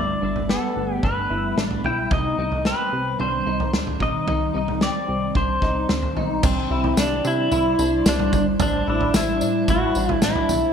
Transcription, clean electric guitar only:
0.00 0.21 D4 medium
0.22 0.49 D4 medium
0.49 1.03 B3 medium
1.03 1.30 D4 medium
1.30 1.57 E4 medium
1.57 1.84 D4 medium
1.85 2.12 E4 medium
2.11 2.37 D#4 medium
2.38 2.65 D#4 medium
2.66 3.19 C4 medium
3.19 3.46 D4 medium
3.46 3.73 D#4 medium
3.73 4.00 D4 medium
4.00 4.26 D#4 medium
4.27 4.53 D#4 medium
4.54 4.81 D#4 medium
4.81 5.35 C4 medium
5.35 5.62 D4 medium
5.62 5.89 D#4 medium
5.89 6.16 D4 medium
6.16 6.43 D#4 medium
6.44 6.71 D4 medium
6.71 6.98 E4 medium
6.98 7.24 D4 medium
7.25 7.52 D4 medium
7.52 7.79 E4 medium
7.79 8.05 D4 medium
8.06 8.59 D4 medium
8.60 8.87 D4 medium
8.87 9.14 E4 medium
9.14 9.40 D4 medium
9.41 9.68 D4 medium
9.69 9.96 E4 medium
9.96 10.22 D4 medium
10.23 10.72 D4 medium

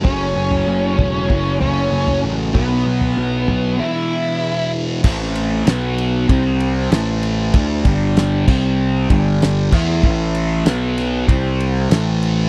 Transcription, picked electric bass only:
0.05 0.35 F#1 medium
0.36 0.66 F#1 medium
0.67 0.97 F#1 medium
0.99 1.29 E1 medium
1.30 1.60 F#1 medium
1.61 1.91 F#1 medium
1.92 2.22 F#1 medium
2.24 2.54 A1 medium
2.55 2.85 B1 medium
2.86 3.16 B1 medium
3.17 3.47 B1 medium
3.49 3.79 B1 medium
5.04 5.63 A1 loud
5.67 6.25 B1 medium
6.29 6.88 C2 medium
6.92 7.50 A1 medium
7.54 7.83 D2 loud
7.86 8.44 G1 medium
8.48 9.06 C2 loud
9.10 9.69 G1 medium
9.73 10.01 E2 medium
10.04 10.62 A1 loud
10.66 11.24 B1 medium
11.29 11.87 C2 medium
11.91 12.49 A1 loud

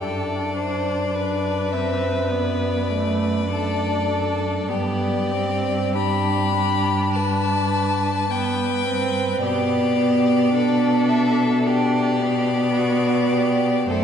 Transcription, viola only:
0.00 1.15 D4 soft
1.15 1.75 D4 soft
1.73 2.33 C4 soft
2.31 2.91 B3 soft
2.89 3.49 A3 soft
3.50 4.70 D4 soft
4.69 5.33 B3 soft
5.31 5.97 C4 soft
5.95 6.56 D4 medium
6.56 8.27 D4 soft
8.31 8.86 B3 soft
8.87 9.44 C4 medium
9.42 9.97 B3 medium
9.98 10.53 B3 soft
10.54 11.63 D4 medium
11.65 12.21 D4 medium
12.20 13.90 B3 medium
13.90 14.03 A3 medium

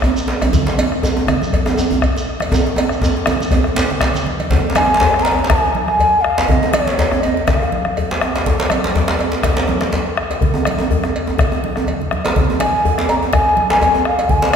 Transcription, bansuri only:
4.76 5.24 G#5 medium
5.23 5.48 A#5 medium
5.47 5.84 G#5 medium
5.85 6.23 G#5 medium
6.21 6.46 F5 medium
6.47 6.72 D#5 medium
6.71 7.23 C#5 medium
7.21 7.48 D#5 medium
7.46 7.96 F5 medium
12.60 13.05 G#5 medium
13.09 13.15 A#5 loud
13.33 13.68 G#5 loud
13.70 14.03 G#5 medium
14.06 14.32 F5 medium
14.30 14.54 G#5 medium

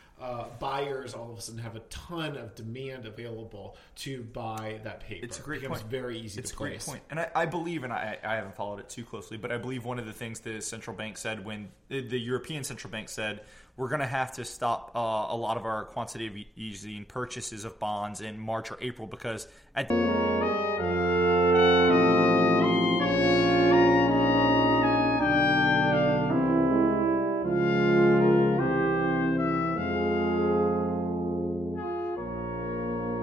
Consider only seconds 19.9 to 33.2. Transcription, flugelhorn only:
19.90 20.05 F4 medium
20.07 20.43 A#4 medium
20.42 20.78 G#4 medium
20.78 22.68 A4 loud
23.00 24.05 F4 medium
24.09 25.21 D#4 medium
25.20 26.32 D4 medium
26.31 27.44 E4 medium
27.45 28.61 F4 medium
28.59 29.47 G4 medium
29.77 31.52 G#4 medium
31.77 32.14 F4 soft
32.17 33.22 A#4 medium

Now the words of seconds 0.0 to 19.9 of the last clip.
uh, buyers all of a sudden have a ton of demand available to buy that paper. It's a great it point. very easy it's to a great point. And I, I believe, and I, I, haven't followed it too closely, but I believe one of the things the central bank said when the European central bank said we're going to have to stop uh, a lot of our quantitative easing purchases of bonds in March or April because at